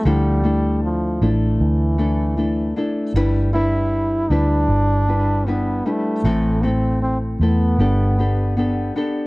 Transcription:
X:1
M:4/4
L:1/8
Q:1/4=78
K:Gmix
V:1 name="Nylon-string guitar"
[D,F,A,DEA] [A,DEA]2 [A,DEA]2 [A,DEA] [A,DEA] [A,DEA] | [G,DEB] [G,DEB]2 [G,DEB]2 [G,DEB] [G,DEB] [G,DEB] | [A,,E,A,CEA] [A,CEA]2 [A,EA] [G,B,DGA] [B,DGA] [B,DGA] [B,DGA] |]
V:2 name="Trombone"
G,2 F, z E,3 z | z E2 D3 B, A,- | A, C C B,4 z |]
V:3 name="Fingered electric bass" clef=bass
D,,3 A,,, D,,3 z | G,,,3 D,, G,,,3 z | A,,,3 E,, G,,,3 z |]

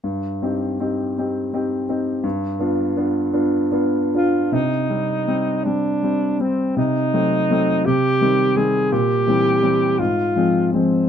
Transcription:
X:1
M:6/8
L:1/8
Q:3/8=54
K:Cm
V:1 name="Alto saxophone"
z6 | z4 z F | E3 D2 C | E3 G2 A |
G3 F2 C |]
V:2 name="Grand piano"
G,, [CEG] [CEG] [CEG] [CEG] [CEG] | G,, [=B,DF] [B,DF] [B,DF] [B,DF] [B,DF] | C, [G,C] [G,C] [G,C] [G,C] [G,C] | C, [_G,=A,C] [G,A,C] C, [E,=G,C] [E,G,C] |
B,, [=E,G,C] [E,G,C] A,, [F,A,C] [F,A,C] |]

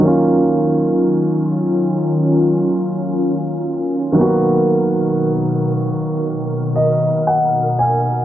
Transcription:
X:1
M:4/4
L:1/8
Q:"Swing 16ths" 1/4=58
K:Ebm
V:1 name="Grand piano"
z8 | z4 z ^d ^f a |]
V:2 name="Grand piano"
[E,G,B,DF]8 | [^D,^F,^A,=B,^F]8 |]
V:3 name="Analog synth pad" clef=bass
[E,G,DF]8 | [=B,,^D,^A]8 |]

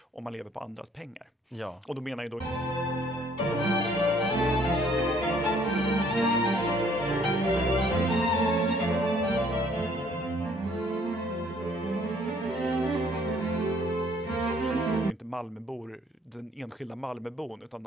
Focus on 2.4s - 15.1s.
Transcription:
X:1
M:2/4
L:1/16
Q:1/4=133
K:Bb
V:1 name="Violin section"
a6 z2 | d2 g2 f3 g | a3 f e4 | f2 a2 g3 a |
b3 g f4 | [K:F] d2 g2 f3 g | f2 b2 a3 b | f2 a2 g f e2 |
f4 z4 | c8 | d4 d4 | e4 c4 |
c4 A4 | [K:Cdor] B2 c2 B2 c2 |]
V:2 name="Violin section"
a6 z2 | z4 d4 | A4 c4 | B4 B4- |
B4 c4 | [K:F] B4 d4 | c4 _d4 | d8 |
c6 z2 | A4 c4 | c4 B4- | B4 B4 |
A4 c4 | [K:Cdor] c2 B2 c2 B2 |]
V:3 name="Viola section"
[Cc]6 z2 | [FB] [Dd] [FB] [Dd] [FB] [Dd] [FB] [Dd] | [CF] [EA] [CF] [EA] [CF] [EA] [CF] [EA] | [FB] [Dd] [FB] [Dd] [FB] [Dd] [FB] [Dd] |
[FB] [Dd] [FB] [Dd] [FB] [Dd] [FB] [Dd] | [K:F] [FB] [DG] [FB] [DG] [GB] [Ec] [GB] [Ec] | [A,A] [Cc] [A,A] [Cc] [B,B] [_D_d] [B,B] [Dd] | [A,A] [Cc] [A,A] [Cc] [B,B] [Cc] [B,B] [Cc] |
[A,A] [Cc] [A,A] [Cc] C2 D2 | F4 F4 | A8 | G8 |
F2 G2 A4 | [K:Cdor] B2 G2 =E2 G2 |]
V:4 name="Cello section" clef=bass
F,,6 z2 | D,2 G,2 F,3 G, | A,3 F, E,4 | F,2 A,2 G,3 A, |
B,3 G, F,4 | [K:F] D,2 G,2 F,3 G, | F,2 B,2 A,3 B, | F,2 A,2 G, F, E,2 |
F,2 D, _E, F,2 B, G, | A,3 B, (3A,2 G,2 F,2 | F,2 G, A, B,2 D B, | C3 D (3C2 B,2 A,2 |
A,2 z6 | [K:Cdor] B,3 C (3B,2 A,2 G,2 |]
V:5 name="Double bass section" clef=bass
F,,,6 z2 | B,,,4 B,,,4 | C,,4 C,,4 | D,,4 D,,4 |
B,,,4 B,,,4 | [K:F] B,,,4 C,,4 | F,,4 F,,4 | F,,4 C,,4 |
F,,4 F,,4 | F,,8- | F,,8 | E,,8 |
F,,8 | [K:Cdor] E,,4 =E,,4 |]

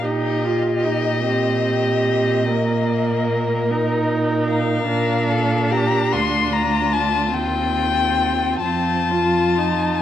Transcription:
X:1
M:12/8
L:1/8
Q:3/8=49
K:Eblyd
V:1 name="Violin"
e8- e2 z f- | f2 b c' b a g3 a3 |]
V:2 name="Violin"
G3 G3 B6 | B A G F6 F3 |]
V:3 name="Viola"
E F E C3 B,3 E3 | D6 C3 C F E |]
V:4 name="Cello" clef=bass
B,,12 | B,,3 D,,3 E,,3 F,,3 |]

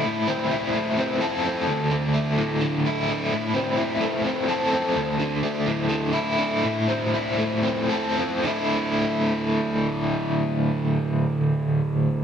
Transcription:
X:1
M:7/8
L:1/8
Q:1/4=126
K:Am
V:1 name="Overdriven electric guitar"
A,, C E A, C A C | D,, D, A, A,, D, E D, | A,, C E A, C A C | D,, D, A, A,, D, E D, |
A,, C E A, C A C | [D,,A,,D,A,E]6- [D,,A,,D,A,E]- | [D,,A,,D,A,E]6- [D,,A,,D,A,E] |]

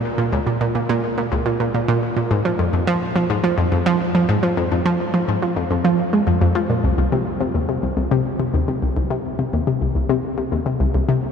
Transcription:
X:1
M:4/4
L:1/16
Q:1/4=106
K:Cphr
V:1 name="Synth arpeggio sound" clef=bass
z B,, D,, B,, B,, B,, B,, z B,, D,, B,, B,, B,, B,, z B,, | A,, F, F,, F,, F, z F, A,, F, F,, F,, F, z F, A,, F, | F,, F,, F, z F, A,, F, F,, F,, F, z A, F,, F,, F, B,, | C,, C,, C, z C, E,, C, C,, C,, C, z C, E,, C, C,, C,, |
C, z C, E,, C, C,, C,, C, z C, E,, C, C,, C,, C, z |]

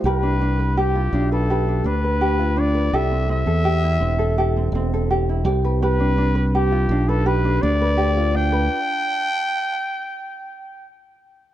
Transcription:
X:1
M:4/4
L:1/16
Q:1/4=83
K:Gmix
V:1 name="Trumpet"
B4 G3 A3 B4 d2 | e2 e8 z6 | B4 G3 A B2 d4 g2- | g12 z4 |]
V:2 name="Ukulele"
[GB] D D B G F D B [GB] D D B G F D B | [GA] C C A G E C A [GA] C C A G E G B | [GB] D D B G F D B [GB] D D B G F D B | z16 |]
V:3 name="Fingered electric bass" clef=bass
C,,6 B,,,4 D,,6 | C,,3 E,,3 E,,,4 E,,,4 C,,2- | C,,6 B,,,4 D,,6 | z16 |]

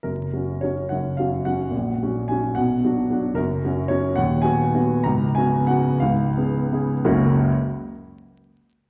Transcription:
X:1
M:6/8
L:1/8
Q:3/8=70
K:F#
V:1 name="Grand piano"
A2 c f e f- | f2 g f3 | A2 c f g2 | a g f e3 |
[F,,,C,,F,A,CFf] z4 z |]
V:2 name="Grand piano" clef=bass
[F,,,F,,] [F,CF] [F,CF] [F,,,F,,] [F,CF] [F,CF] | [A,,,A,,] [F,CF] [F,CF] [B,,,B,,] [F,=DF] [F,DF] | [F,,,F,,] [F,CF] [F,CF] [D,,,D,,] [F,B,F] [F,B,F] | [C,,,C,,] [C,B,F] [C,B,F] [C,,,C,,] [C,B,G] [C,B,G] |
z6 |]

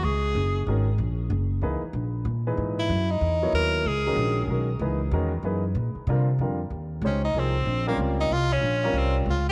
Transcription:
X:1
M:3/4
L:1/8
Q:"Swing" 1/4=188
K:F#mix
V:1 name="Tenor saxophone"
G4 z2 | z6 | z4 z E- | E D3 A2 |
G4 z2 | z6 | z6 | [K:Ebmix] z2 D E C2- |
C B, z E F D- | D2 C z F z |]
V:2 name="Grand piano"
z4 [D,G,CFA] z | z4 [E,A,DGB] z | z3 [A,,E,DGB]3 | z3 [F,B,EAc]3 |
z [D,G,CFA]3 [D,G,CFA] z | [E,A,DGB] z [D,G,CFA] z [E,A,DGB] z | z2 [=D,=G,^B,^EA] z [D,G,B,EA] z | [K:Ebmix] z2 [A,DEGc] z [F,B,CEA] z |
z [G,CDFB]3 z2 | z [G,CDFB]3 z2 |]
V:3 name="Upright bass" clef=bass
C,,2 F,,,2 G,,,2 | A,,,2 F,,,2 C,, z | A,,,2 A,,2 G,,2 | F,,2 E,,2 D,,2 |
C,,2 A,,,2 B,,,2 | C,,2 E,,2 F,,2 | A,, z ^B,,2 ^E,,2 | [K:Ebmix] E,,2 D,,2 C,,2 |
B,,,2 D,,2 C,,2 | B,,,2 C,,2 D,,2 |]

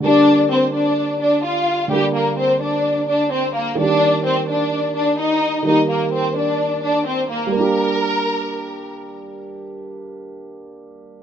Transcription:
X:1
M:4/4
L:1/8
Q:1/4=128
K:Gm
V:1 name="Violin section"
[Dd]2 [Cc] [Dd]2 [Dd] [Ff]2 | [G,G] [B,B] [Cc] [Dd]2 [Dd] [Cc] [B,B] | [Dd]2 [Cc] [Dd]2 [Dd] [Ee]2 | [Ee] [B,B] [Cc] [Dd]2 [Dd] [Cc] [B,B] |
B6 z2 | z8 |]
V:2 name="Grand piano"
[D,G,B,DG]8 | [D,G,B,DG]8 | [E,G,B,G]8 | [E,G,B,G]8 |
[G,B,DG]8- | [G,B,DG]8 |]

